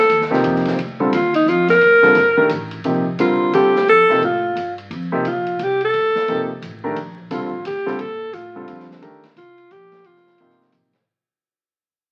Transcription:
0.00 0.31 A4 medium
0.09 0.43 D#2 medium
0.09 hi-hat pedal medium
0.09 ride medium
0.21 snare soft
0.30 0.76 C3 medium
0.30 0.76 F3 medium
0.30 0.76 A#3 medium
0.30 0.76 D#4 medium
0.30 0.76 G4 medium
0.30 snare soft
0.44 0.77 F2 medium
0.44 ride medium
0.55 snare soft
0.65 snare soft
0.65 ride soft
0.78 1.11 D2 medium
0.78 ride medium
1.00 1.12 D3 medium
1.00 1.12 G3 medium
1.00 1.12 C4 medium
1.00 1.12 F4 medium
1.00 1.12 A4 medium
1.00 kick medium
1.12 1.45 D#2 medium
1.12 1.33 F4 medium
1.12 hi-hat pedal medium
1.12 ride medium
1.34 1.50 D#4 medium
1.34 ride medium
1.46 1.80 F2 medium
1.46 1.69 F4 medium
1.46 hi-hat pedal medium
1.68 2.47 A#4 loud
1.68 snare soft
1.68 ride soft
1.81 2.02 D2 medium
1.81 ride medium
2.02 2.15 D3 medium
2.02 2.14 G3 medium
2.02 2.15 C4 medium
2.02 2.15 F4 medium
2.02 2.15 A4 medium
2.02 muted upright bass stroke soft
2.02 snare soft
2.15 2.49 G1 medium
2.15 snare soft
2.15 hi-hat pedal medium
2.15 ride medium
2.37 2.49 D#3 medium
2.37 2.49 A3 medium
2.37 2.49 D4 medium
2.37 2.49 G4 medium
2.37 2.49 A#4 medium
2.37 kick medium
2.49 2.84 A1 medium
2.49 hi-hat pedal medium
2.49 ride medium
2.71 ride soft
2.84 3.18 A#1 medium
2.84 3.04 C3 medium
2.84 3.04 F3 soft
2.84 3.04 A#3 medium
2.84 3.04 D#4 soft
2.84 3.05 G4 medium
2.84 ride medium
3.19 3.53 C2 medium
3.19 3.52 D3 medium
3.19 3.53 G3 medium
3.19 3.53 C4 medium
3.19 3.53 F4 medium
3.19 3.52 F4 medium
3.19 3.53 A#4 medium
3.19 hi-hat pedal medium
3.19 ride medium
3.53 3.87 D2 medium
3.53 3.73 D3 medium
3.53 3.73 G3 medium
3.53 3.73 C4 medium
3.53 3.74 F4 medium
3.53 3.86 G4 medium
3.53 3.74 A4 medium
3.53 hi-hat pedal medium
3.53 ride medium
3.76 snare medium
3.87 4.08 F2 medium
3.87 4.21 A4 loud
3.87 ride medium
4.09 4.21 C3 medium
4.09 4.21 F3 medium
4.09 4.21 A#3 medium
4.09 4.21 D#4 medium
4.09 4.21 G4 medium
4.09 snare soft
4.21 4.55 A2 medium
4.21 4.75 F4 medium
4.21 ride medium
4.55 4.89 G2 medium
4.55 hi-hat pedal medium
4.55 ride medium
4.78 ride soft
4.91 5.24 F2 medium
4.91 ride medium
5.12 5.24 C3 medium
5.12 5.24 F3 medium
5.12 5.24 A#3 medium
5.12 5.24 D#4 medium
5.12 5.24 G4 medium
5.25 5.58 A#1 medium
5.25 5.64 F4 medium
5.25 hi-hat pedal medium
5.25 ride medium
5.46 ride soft
5.59 5.93 C2 medium
5.59 5.83 G4 medium
5.59 hi-hat pedal medium
5.59 ride medium
5.81 6.47 A4 loud
5.81 ride soft
5.94 6.14 D2 medium
5.94 ride medium
6.15 muted upright bass stroke soft
6.15 snare medium
6.28 6.61 G1 medium
6.28 6.48 C3 medium
6.28 6.48 F3 medium
6.28 6.48 A#3 medium
6.28 6.48 D#4 medium
6.28 6.48 G4 medium
6.28 ride medium
6.62 6.95 A1 medium
6.62 hi-hat pedal medium
6.62 ride medium
6.84 6.95 D#3 medium
6.84 6.95 A3 medium
6.84 6.95 D4 medium
6.84 6.96 G4 medium
6.84 6.96 A#4 medium
6.96 7.30 A#1 medium
6.96 ride medium
7.18 kick soft
7.30 7.42 C2 medium
7.30 7.50 D3 medium
7.30 7.50 G3 medium
7.30 7.50 C4 soft
7.30 7.50 F4 medium
7.30 7.64 F4 medium
7.30 7.50 A4 medium
7.30 hi-hat pedal medium
7.30 ride medium
7.42 7.52 A#1 medium
7.53 7.64 A1 medium
7.65 7.98 D2 medium
7.65 8.02 G4 medium
7.65 hi-hat pedal medium
7.65 ride medium
7.86 7.98 D3 medium
7.86 7.98 G3 medium
7.86 7.98 C4 medium
7.86 7.98 F4 medium
7.86 7.98 A4 medium
7.86 snare soft
7.99 8.33 A#2 medium
7.99 8.35 A4 loud
7.99 ride medium
8.33 8.67 A2 medium
8.33 8.89 F4 medium
8.33 hi-hat pedal medium
8.33 ride medium
8.55 9.00 D3 medium
8.55 9.00 G3 medium
8.55 9.00 C4 medium
8.55 9.00 F4 medium
8.55 9.00 A4 medium
8.68 9.01 F2 medium
8.68 ride medium
8.80 snare soft
8.91 snare soft
9.02 9.36 D2 medium
9.02 9.21 D#3 medium
9.02 9.22 A3 medium
9.02 9.21 D4 medium
9.02 9.22 G4 medium
9.02 9.21 A#4 medium
9.02 ride medium
9.23 snare soft
9.23 ride soft
9.36 9.70 C2 medium
9.36 9.73 F4 medium
9.36 hi-hat pedal medium
9.36 ride medium
9.58 ride soft
9.71 10.04 A#1 medium
9.71 10.07 G4 loud
9.71 hi-hat pedal medium
9.71 ride medium
9.92 snare soft
9.92 ride soft
10.04 10.38 F1 medium
10.04 10.74 F4 medium
10.04 ride medium
10.16 snare soft
10.27 snare soft
10.38 10.72 G1 medium
10.38 10.91 C3 medium
10.38 10.91 F3 medium
10.38 10.91 A#3 medium
10.38 10.91 D#4 medium
10.38 10.91 G4 medium
10.38 ride medium
10.50 snare soft
10.61 snare soft
10.72 11.06 A1 medium
10.72 hi-hat pedal medium
10.72 ride medium
10.93 snare soft
10.93 ride soft

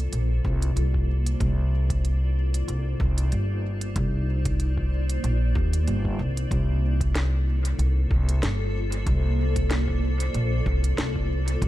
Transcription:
0.00 0.10 C2 medium
0.00 6.50 A#3 medium
0.00 6.51 F4 medium
0.00 3.25 A4 medium
0.00 6.51 C5 medium
0.00 6.51 D5 medium
0.12 0.41 A#1 medium
0.12 closed hi-hat soft
0.44 0.73 C2 medium
0.44 kick loud
0.62 closed hi-hat soft
0.76 1.38 C2 medium
0.76 closed hi-hat soft
0.94 kick medium
1.26 closed hi-hat soft
1.40 2.65 C2 medium
1.40 kick loud
1.40 closed hi-hat soft
1.74 6.51 D#4 medium
1.90 kick loud
1.90 closed hi-hat soft
2.05 closed hi-hat soft
2.54 closed hi-hat soft
2.68 2.97 C2 medium
2.68 closed hi-hat soft
3.00 3.29 C2 medium
3.00 kick loud
3.18 closed hi-hat soft
3.32 3.93 G1 medium
3.32 closed hi-hat soft
3.81 closed hi-hat soft
3.96 5.21 C2 medium
3.96 kick loud
3.96 closed hi-hat soft
4.45 kick loud
4.45 closed hi-hat soft
4.60 closed hi-hat soft
4.77 kick medium
5.10 closed hi-hat soft
5.24 5.52 A#1 medium
5.24 closed hi-hat soft
5.55 5.84 D#2 medium
5.55 kick loud
5.73 closed hi-hat soft
5.87 6.16 G1 medium
5.87 closed hi-hat soft
6.05 kick medium
6.19 6.48 C2 medium
6.37 closed hi-hat soft
6.51 7.76 C2 medium
6.51 11.68 A#3 medium
6.51 kick loud
6.51 closed hi-hat soft
6.59 11.68 A4 medium
6.66 11.68 F4 medium
6.66 11.68 C5 medium
7.01 kick medium
7.01 closed hi-hat soft
7.15 snare medium
7.15 closed hi-hat soft
7.46 11.68 D5 medium
7.65 closed hi-hat soft
7.79 8.07 C2 medium
7.79 closed hi-hat soft
8.11 8.39 C2 medium
8.11 kick loud
8.29 closed hi-hat soft
8.42 9.04 G1 medium
8.42 snare medium
8.42 closed hi-hat soft
8.92 closed hi-hat soft
9.06 10.31 C2 medium
9.06 kick loud
9.06 closed hi-hat soft
9.56 kick medium
9.56 closed hi-hat soft
9.71 snare medium
9.71 closed hi-hat soft
9.88 kick medium
10.20 closed hi-hat soft
10.34 10.63 A#1 medium
10.34 closed hi-hat soft
10.66 10.95 C2 medium
10.66 kick loud
10.84 closed hi-hat soft
10.98 11.59 C2 medium
10.98 snare medium
10.98 closed hi-hat soft
11.16 kick medium
11.48 closed hi-hat soft
11.62 11.68 C2 medium
11.62 kick loud
11.62 closed hi-hat soft

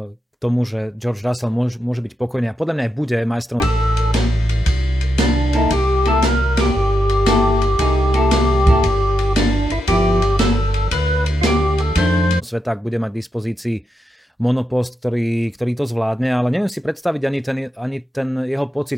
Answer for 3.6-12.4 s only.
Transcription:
3.62 4.62 A1 medium
3.62 4.11 A4 medium
3.62 kick soft
3.62 ride medium
3.97 ride soft
4.14 snare medium
4.14 hi-hat pedal soft
4.14 ride medium
4.49 ride soft
4.66 5.67 C2 medium
4.66 kick soft
4.66 ride medium
5.01 ride soft
5.18 5.56 D4 medium
5.18 snare medium
5.18 hi-hat pedal medium
5.18 ride medium
5.53 5.69 A#3 medium
5.53 5.73 D#4 medium
5.53 5.70 E4 medium
5.53 5.70 A4 medium
5.53 ride soft
5.70 6.71 C2 medium
5.70 6.08 G4 medium
5.70 kick soft
5.70 ride medium
6.05 6.21 A#3 medium
6.05 6.22 E4 medium
6.05 6.22 A4 medium
6.05 6.25 A4 medium
6.05 ride soft
6.22 6.59 A#4 medium
6.22 snare medium
6.22 hi-hat pedal soft
6.22 ride medium
6.57 9.33 G4 medium
6.57 snare medium
6.57 ride medium
6.75 7.75 G1 medium
7.09 ride soft
7.26 7.59 A#3 medium
7.26 7.59 E4 soft
7.26 7.59 A4 medium
7.26 snare medium
7.26 hi-hat pedal medium
7.26 ride medium
7.62 ride soft
7.79 8.79 C2 medium
7.79 8.11 A3 soft
7.79 8.11 D#4 soft
7.79 8.11 G#4 medium
7.79 kick soft
7.79 ride medium
8.14 8.59 A#3 soft
8.14 8.60 E4 soft
8.14 8.60 A4 medium
8.14 ride soft
8.31 snare medium
8.31 hi-hat pedal soft
8.31 ride medium
8.66 8.82 A#3 medium
8.66 8.83 E4 medium
8.66 8.83 A4 medium
8.66 kick medium
8.66 ride soft
8.83 9.66 G1 medium
8.83 kick soft
8.83 ride medium
9.19 ride soft
9.36 9.72 D4 medium
9.36 snare medium
9.36 hi-hat pedal soft
9.36 ride medium
9.70 9.78 G1 soft
9.70 9.79 E4 medium
9.70 ride soft
9.87 10.88 G1 medium
9.87 10.19 F3 soft
9.87 10.20 B3 soft
9.87 10.20 E4 medium
9.87 10.36 G4 medium
9.87 kick soft
9.87 ride medium
10.22 ride soft
10.39 10.88 A4 medium
10.39 snare medium
10.39 hi-hat pedal soft
10.39 ride medium
10.74 ride soft
10.91 11.92 D2 medium
10.91 11.25 B4 medium
10.91 kick soft
10.91 ride medium
11.26 ride soft
11.41 11.45 F4 medium
11.41 snare medium
11.41 hi-hat pedal medium
11.41 ride medium
11.47 11.81 G4 medium
11.78 11.97 A4 medium
11.78 ride soft
11.95 12.41 F2 medium
11.95 12.27 D#3 soft
11.95 12.28 A3 soft
11.95 12.28 D4 soft
11.95 12.41 C5 medium
11.95 kick soft
11.95 ride medium
12.31 ride soft

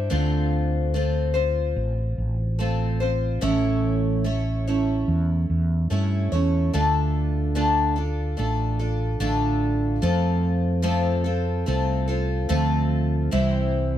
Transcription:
0.00 0.11 E4 medium
0.00 0.10 C5 medium
0.10 1.73 D2 medium
0.10 0.93 D3 medium
0.10 0.94 A3 medium
0.10 0.93 C4 medium
0.10 0.94 F4 medium
0.10 0.94 C5 medium
0.94 1.35 A3 medium
0.94 1.35 C4 medium
0.94 1.34 F4 medium
0.94 1.33 C5 medium
1.34 2.59 C4 soft
1.34 2.59 F4 soft
1.34 2.58 C5 medium
1.76 2.16 A1 medium
2.18 3.38 A1 medium
2.59 3.00 A3 medium
2.59 3.01 C4 medium
2.59 3.00 F4 medium
2.59 2.99 C5 medium
3.00 3.41 C4 soft
3.00 3.42 F4 soft
3.00 3.42 C5 medium
3.41 5.03 A1 medium
3.41 4.24 A2 medium
3.41 4.24 E3 medium
3.41 4.23 A3 medium
3.41 4.24 C#4 medium
3.41 4.25 E4 medium
3.41 4.25 C#5 medium
4.24 4.66 A3 medium
4.24 4.66 C#4 medium
4.24 4.66 E4 medium
4.24 4.66 C#5 medium
4.67 5.89 A3 soft
4.67 5.89 C#4 soft
4.67 5.90 E4 soft
4.67 5.91 C#5 medium
5.08 5.47 E2 medium
5.50 5.88 E2 medium
5.90 6.28 G2 medium
5.90 6.31 A3 medium
5.90 6.31 C#4 medium
5.90 6.32 E4 medium
5.90 6.31 C#5 medium
6.32 6.69 E2 medium
6.32 6.73 A3 soft
6.32 6.73 C#4 soft
6.32 6.73 E4 soft
6.32 6.73 C#5 medium
6.73 8.34 D2 medium
6.73 7.54 D3 medium
6.73 7.55 A3 medium
6.73 7.55 D4 medium
6.73 7.56 F4 medium
6.73 7.56 A4 medium
7.55 7.96 D3 medium
7.55 7.97 A3 medium
7.55 7.97 D4 medium
7.55 7.96 F4 medium
7.55 7.95 A4 medium
7.96 8.36 D4 soft
7.96 8.38 F4 soft
7.96 8.37 A4 medium
8.37 9.17 A1 medium
8.37 8.78 A3 medium
8.37 8.79 D4 medium
8.37 8.79 F4 medium
8.37 8.78 A4 medium
8.79 9.20 D4 soft
8.79 9.19 F4 soft
8.79 9.20 A4 medium
9.20 9.99 A1 medium
9.20 10.02 D3 medium
9.20 10.01 A3 medium
9.20 10.02 D4 medium
9.20 10.02 F4 medium
9.20 10.02 A4 medium
10.02 11.64 F2 medium
10.02 10.81 F3 medium
10.02 10.82 A3 medium
10.02 10.83 C4 medium
10.02 10.82 F4 medium
10.02 10.83 A4 medium
10.82 11.25 F3 medium
10.82 11.25 A3 medium
10.82 11.25 C4 medium
10.82 11.24 F4 medium
10.82 11.23 A4 medium
11.24 11.66 C4 soft
11.24 11.66 F4 medium
11.24 11.67 A4 soft
11.66 12.46 C2 medium
11.66 12.08 A3 medium
11.66 12.08 C4 medium
11.66 12.08 F4 medium
11.66 12.07 A4 medium
12.08 12.48 C4 soft
12.08 12.49 F4 medium
12.08 12.49 A4 medium
12.49 13.29 D2 medium
12.49 13.32 F3 medium
12.49 13.32 A3 medium
12.49 13.31 C4 medium
12.49 13.32 F4 medium
12.49 13.32 A4 medium
13.31 13.97 C2 medium
13.31 13.97 C3 medium
13.31 13.97 E3 medium
13.31 13.97 G3 medium
13.31 13.97 C4 medium
13.31 13.97 E4 medium
13.31 13.97 C5 medium

